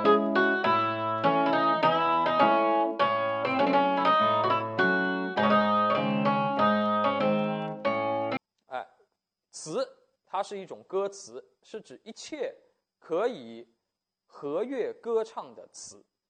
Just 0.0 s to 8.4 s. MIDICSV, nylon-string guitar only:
0, 0, Header, 1, 2, 480
1, 0, Start_track
1, 0, Tempo, 591716
1, 527, Time_signature, 4, 2, 24, 8
1, 4840, Tempo, 623053
1, 6692, End_track
2, 0, Start_track
2, 0, Title_t, "Nylon-string guitar"
2, 0, Program_c, 0, 24
2, 27, Note_on_c, 0, 56, 44
2, 31, Note_on_c, 0, 61, 41
2, 37, Note_on_c, 0, 64, 50
2, 422, Note_off_c, 0, 56, 0
2, 424, Note_off_c, 0, 61, 0
2, 427, Note_off_c, 0, 64, 0
2, 518, Note_on_c, 0, 45, 67
2, 989, Note_off_c, 0, 45, 0
2, 1000, Note_on_c, 0, 57, 44
2, 1004, Note_on_c, 0, 52, 44
2, 1006, Note_on_c, 0, 61, 38
2, 1387, Note_off_c, 0, 57, 0
2, 1389, Note_off_c, 0, 52, 0
2, 1389, Note_off_c, 0, 61, 0
2, 1486, Note_on_c, 0, 40, 63
2, 1949, Note_off_c, 0, 40, 0
2, 1964, Note_on_c, 0, 57, 45
2, 1964, Note_on_c, 0, 61, 44
2, 1968, Note_on_c, 0, 64, 56
2, 2345, Note_off_c, 0, 61, 0
2, 2346, Note_off_c, 0, 57, 0
2, 2348, Note_off_c, 0, 64, 0
2, 2436, Note_on_c, 0, 45, 68
2, 2902, Note_off_c, 0, 45, 0
2, 2914, Note_on_c, 0, 54, 41
2, 2918, Note_on_c, 0, 57, 43
2, 2920, Note_on_c, 0, 61, 51
2, 3301, Note_off_c, 0, 54, 0
2, 3303, Note_off_c, 0, 57, 0
2, 3304, Note_off_c, 0, 61, 0
2, 3402, Note_on_c, 0, 45, 64
2, 3866, Note_off_c, 0, 45, 0
2, 3872, Note_on_c, 0, 54, 44
2, 3876, Note_on_c, 0, 57, 42
2, 3878, Note_on_c, 0, 61, 52
2, 4258, Note_off_c, 0, 54, 0
2, 4259, Note_off_c, 0, 57, 0
2, 4261, Note_off_c, 0, 61, 0
2, 4350, Note_on_c, 0, 44, 64
2, 4823, Note_off_c, 0, 44, 0
2, 4835, Note_on_c, 0, 51, 44
2, 4840, Note_on_c, 0, 49, 43
2, 4840, Note_on_c, 0, 56, 38
2, 5215, Note_off_c, 0, 51, 0
2, 5217, Note_off_c, 0, 56, 0
2, 5218, Note_off_c, 0, 49, 0
2, 5303, Note_on_c, 0, 44, 52
2, 5778, Note_off_c, 0, 44, 0
2, 5785, Note_on_c, 0, 51, 41
2, 5789, Note_on_c, 0, 56, 37
2, 5790, Note_on_c, 0, 60, 44
2, 6180, Note_off_c, 0, 51, 0
2, 6182, Note_off_c, 0, 56, 0
2, 6182, Note_off_c, 0, 60, 0
2, 6290, Note_on_c, 0, 45, 53
2, 6692, Note_off_c, 0, 45, 0
2, 6692, End_track
0, 0, End_of_file